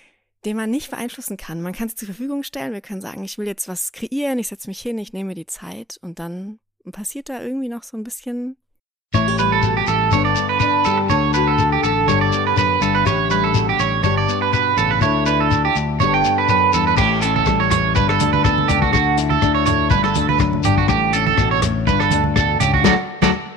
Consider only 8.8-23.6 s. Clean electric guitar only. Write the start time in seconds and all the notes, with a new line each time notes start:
9.14 C#5
9.39 B4
9.52 A4
9.77 G4
9.88 A4
10.13 C#5
10.25 D5
10.49 B4
10.60 B4
10.85 A4
10.98 muted clean electric guitar stroke
11.10 C#5
11.34 B4
11.47 A4
11.72 G4
11.83 A4
12.08 C#5
12.21 D5
12.47 B4
12.58 B4
12.82 A4
12.95 B4
13.07 C#5
13.31 B4
13.44 A4
13.69 G4
13.80 C#5
14.03 C#5
14.17 D5
14.42 B4
14.53 B4
14.78 A4
14.91 B4
15.02 C#5
15.26 B4
15.40 A4
15.65 G4
16.00 C#5
16.14 G5
16.38 B4
16.50 B4
16.74 A4
16.87 B4
16.97 G4
17.22 A4
17.36 A4
17.60 C#5
17.71 C#5
17.96 B4
18.09 A4
18.33 B4
18.44 A4
18.68 G4
18.82 F#4
18.93 F#4
19.30 A4
19.54 C#5
19.66 C#5
19.90 B4
20.04 A4
20.29 B4
20.40 muted clean electric guitar stroke
20.65 G4
20.78 F#4
20.89 G4
21.13 A4
21.26 A4
21.51 C#5
21.62 muted clean electric guitar stroke
21.87 B4
22.00 A4
22.36 A4
22.60 G4
22.74 F#4
22.85 F#4 A4 D5
23.22 F#4 A4 D5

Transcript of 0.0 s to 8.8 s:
den man nicht beeinflussen kann. Man kann es zur Verfügung stellen. Wir können sagen, ich will jetzt was kreieren, ich setze mich hin, ich nehme die Zeit und dann passiert da irgendwie noch so ein bisschen